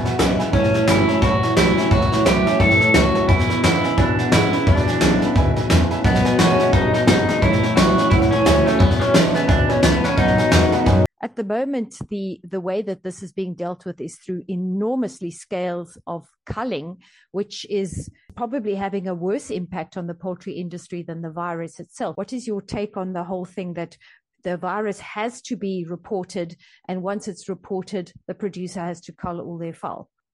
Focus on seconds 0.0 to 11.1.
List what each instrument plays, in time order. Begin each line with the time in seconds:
Already playing: steel-string acoustic guitar B2
0.04 clean electric guitar E2 B2, honky-tonk piano B4 E5 F#5, muted upright bass stroke, snare
0.18 upright bass B1, clean electric guitar E2 C#3, steel-string acoustic guitar D3 G#3 B3 E4, honky-tonk piano B4 E5 G#5, snare, hi-hat pedal
0.38 clean electric guitar E2 C#3, steel-string acoustic guitar B3 E4, honky-tonk piano B4 E5 G#5, muted upright bass stroke, snare
0.52 upright bass A1, clean electric guitar A2 E3 C#4, steel-string acoustic guitar A2, honky-tonk piano C#5 E5 A5, kick, snare
0.64 snare
0.73 clean electric guitar A2 E3, honky-tonk piano C#5 E5 A5, muted upright bass stroke, snare
0.87 upright bass G1, clean electric guitar A2 F#3 E4, steel-string acoustic guitar E3 G3 C#4 E4, honky-tonk piano C#5 E5 G5, snare, hi-hat pedal
1.07 clean electric guitar A2 F#3, steel-string acoustic guitar C#4 E4, honky-tonk piano C#5 E5 A5, muted upright bass stroke, snare
1.22 upright bass A1, steel-string acoustic guitar E2, clean electric guitar A2 E3 F#4, honky-tonk piano C#5 E5 A5, kick, snare
1.42 clean electric guitar A2 E3, honky-tonk piano C#5 E5 A5, muted upright bass stroke, snare
1.56 upright bass B1, clean electric guitar A2 F#3 E4, steel-string acoustic guitar E3 G3 C#4 E4, honky-tonk piano C#5 E5 A5, snare, hi-hat pedal
1.77 clean electric guitar A2 F#3, steel-string acoustic guitar C#4 E4, honky-tonk piano C#5 E5 G5, muted upright bass stroke, snare
1.91 upright bass C#2, clean electric guitar A2 E3 F#4, steel-string acoustic guitar A2, honky-tonk piano C#5 E5 A5, kick, snare
2.02 snare
2.11 clean electric guitar A2 E3, honky-tonk piano C#5 E5 B5, muted upright bass stroke, snare
2.25 upright bass B1, clean electric guitar A2 F#3 G4, steel-string acoustic guitar E3 G3 C#4 E4, honky-tonk piano C#5 E5 B5, snare, hi-hat pedal
2.46 clean electric guitar A2 F#3, steel-string acoustic guitar C#4 E4, honky-tonk piano C#5 E5 A5, muted upright bass stroke, snare
2.59 upright bass A1, steel-string acoustic guitar G2, clean electric guitar A2 E3 A4, honky-tonk piano C#5 E5 A5, kick, snare
2.70 snare
2.80 clean electric guitar A2 E3, honky-tonk piano C#5 E5 A5, muted upright bass stroke, snare
2.94 upright bass C#2, steel-string acoustic guitar F#2, clean electric guitar A2 F#3 F#4, honky-tonk piano C#5 E5 A5, snare, hi-hat pedal
3.14 clean electric guitar A2 F#3, honky-tonk piano C#5 E5 A5, muted upright bass stroke, snare
3.28 clean electric guitar E2 B2 E4, upright bass E2, steel-string acoustic guitar E2, honky-tonk piano B4 E5 G#5, kick, snare
3.39 snare
3.49 clean electric guitar E2 B2, honky-tonk piano B4 E5 B5, muted upright bass stroke, snare
3.63 clean electric guitar E2 C#3 E4, upright bass A2, steel-string acoustic guitar D3 G#3 B3 E4, honky-tonk piano B4 E5 F#5, snare, hi-hat pedal
3.84 clean electric guitar E2 C#3, steel-string acoustic guitar B3 E4, honky-tonk piano B4 E5 G#5, muted upright bass stroke, snare
3.97 clean electric guitar E2 B2 D4, steel-string acoustic guitar B2, upright bass B2, honky-tonk piano B4 E5 G#5, kick, snare
4.18 clean electric guitar E2 B2, honky-tonk piano B4 E5 F#5, muted upright bass stroke, snare
4.32 clean electric guitar E2 C#3 E4, upright bass G#2, steel-string acoustic guitar D3 G#3 B3 E4, honky-tonk piano B4 E5 F#5, snare, hi-hat pedal
4.53 clean electric guitar E2 C#3, steel-string acoustic guitar B3 E4, honky-tonk piano B4 E5 B5, muted upright bass stroke, snare
4.67 clean electric guitar E2 B2 D4, upright bass E2, steel-string acoustic guitar E2, honky-tonk piano B4 E5 B5, kick, snare
4.77 snare
4.87 clean electric guitar E2 B2, honky-tonk piano B4 E5 G#5, muted upright bass stroke, snare
5.01 upright bass B1, clean electric guitar E2 C#3, steel-string acoustic guitar D3 G#3 B3 E4, honky-tonk piano B4 E5 G#5, snare, hi-hat pedal
5.22 clean electric guitar E2 C#3, steel-string acoustic guitar B3 E4, honky-tonk piano B4 E5 B5, snare
5.35 upright bass D2, clean electric guitar E2 B2, steel-string acoustic guitar G#2, honky-tonk piano B4 E5 G#5, kick, snare
5.56 clean electric guitar E2 B2, honky-tonk piano B4 E5 G#5, muted upright bass stroke, snare
5.70 clean electric guitar E2 C#3, upright bass E2, steel-string acoustic guitar A2, honky-tonk piano B4 E5 G#5, snare, hi-hat pedal
5.90 clean electric guitar E2 C#3, honky-tonk piano B4 E5 G#5, muted upright bass stroke, snare
6.04 upright bass B1, clean electric guitar B2 F#3 B3, steel-string acoustic guitar B2, honky-tonk piano B4 D#5 F#5, kick, snare
6.15 snare
6.24 clean electric guitar B2 F#3, honky-tonk piano B4 D#5 G#5, snare
6.38 upright bass A1, clean electric guitar B2 G#3 C#4, steel-string acoustic guitar D#3 A3 B3 F#4, honky-tonk piano B4 D#5 F#5, snare, hi-hat pedal
6.58 clean electric guitar B2 G#3, steel-string acoustic guitar B3, honky-tonk piano B4 D#5 F#5, muted upright bass stroke, snare
6.73 upright bass F#1, clean electric guitar B2 F#3 D#4, steel-string acoustic guitar C#3, honky-tonk piano B4 D#5 A5, kick, snare
6.93 clean electric guitar B2 F#3 D#4, honky-tonk piano B4 D#5 A5, muted upright bass stroke, snare
7.07 upright bass G#1, clean electric guitar B2 G#3 D#4, steel-string acoustic guitar B2, honky-tonk piano B4 D#5 F#5, snare, hi-hat pedal
7.28 clean electric guitar B2 G#3, honky-tonk piano B4 D#5 A5, muted upright bass stroke, snare
7.42 upright bass A1, clean electric guitar A2 E3 E4, steel-string acoustic guitar A2, honky-tonk piano C#5 E5 A5, kick, snare
7.53 snare
7.62 clean electric guitar A2 E3, honky-tonk piano C#5 E5 G5, muted upright bass stroke, snare
7.76 upright bass B1, clean electric guitar A2 F#3 F#4, steel-string acoustic guitar E3 G3 C#4 E4, honky-tonk piano C#5 E5 A5, snare, hi-hat pedal
7.97 clean electric guitar A2 F#3, steel-string acoustic guitar C#4 E4, honky-tonk piano C#5 E5 B5, snare
8.10 upright bass C#2, steel-string acoustic guitar E2, clean electric guitar A2 E3 E4, honky-tonk piano C#5 E5 F#5, kick, snare
8.22 snare
8.31 clean electric guitar A2 E3 C#4, honky-tonk piano C#5 E5 A5, muted upright bass stroke, snare
8.45 upright bass D2, clean electric guitar A2 F#3, steel-string acoustic guitar E3 G3 C#4 E4, honky-tonk piano C#5 E5 G5, snare, hi-hat pedal
8.65 clean electric guitar A2 F#3 A3, steel-string acoustic guitar C#4 E4, honky-tonk piano C#5 E5 A5, muted upright bass stroke, snare
8.79 steel-string acoustic guitar E2, upright bass E2, clean electric guitar E2 B2 B3, honky-tonk piano B4 E5 G#5, kick, snare
8.91 snare
8.99 clean electric guitar E2 B2 C#4, honky-tonk piano B4 E5 G#5, muted upright bass stroke, snare
9.14 upright bass B1, clean electric guitar E2 C#3 D4, steel-string acoustic guitar D3 G#3 B3 E4, honky-tonk piano B4 E5 G#5, snare, hi-hat pedal
9.34 clean electric guitar E2 C#3 B3, steel-string acoustic guitar B3 E4, honky-tonk piano B4 E5 G#5, muted upright bass stroke, snare
9.48 upright bass D2, clean electric guitar E2 B2 D4, steel-string acoustic guitar G#2, honky-tonk piano B4 E5 G#5, kick, snare
9.68 clean electric guitar E2 B2 C#4, honky-tonk piano B4 E5 G#5, muted upright bass stroke, snare
9.82 upright bass C#2, clean electric guitar E2 C#3 B3, steel-string acoustic guitar A2, honky-tonk piano B4 E5 G#5, snare, hi-hat pedal
10.03 clean electric guitar E2 C#3 C#4, honky-tonk piano B4 E5 B5, muted upright bass stroke, snare
10.17 upright bass B1, steel-string acoustic guitar B2, clean electric guitar B2 F#3 D#4, honky-tonk piano B4 D#5 F#5, kick, snare
10.28 snare
10.37 clean electric guitar B2 F#3, honky-tonk piano B4 D#5 G#5, muted upright bass stroke, snare
10.51 upright bass E2, clean electric guitar B2 G#3, steel-string acoustic guitar D#3 A3 B3 F#4, honky-tonk piano B4 D#5 G#5, snare, hi-hat pedal
10.72 clean electric guitar B2 G#3, steel-string acoustic guitar B3 F#4, honky-tonk piano B4 D#5 F#5 A5, muted upright bass stroke, snare
10.86 upright bass F#2, steel-string acoustic guitar F#2, clean electric guitar B2 F#3, honky-tonk piano B4 D#5 G#5, kick, snare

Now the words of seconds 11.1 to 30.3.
at the moment, the, the way that this is being dealt with is through enormously scales of culling, which is probably having a worse impact on the poultry industry than the virus itself. What is your take on the whole thing that the virus has to be reported, and once it's reported, the producer has to cull all their fowl?